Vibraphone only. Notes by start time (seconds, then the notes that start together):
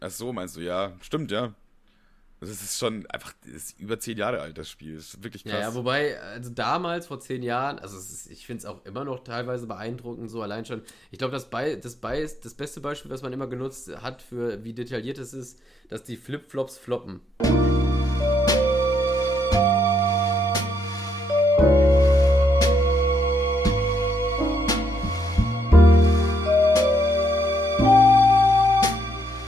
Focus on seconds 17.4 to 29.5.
18.20 D5
18.52 C5
19.54 F5
21.30 D5
21.62 C#5
22.64 B4
26.46 D#5
26.75 C5
26.80 D5
27.85 G5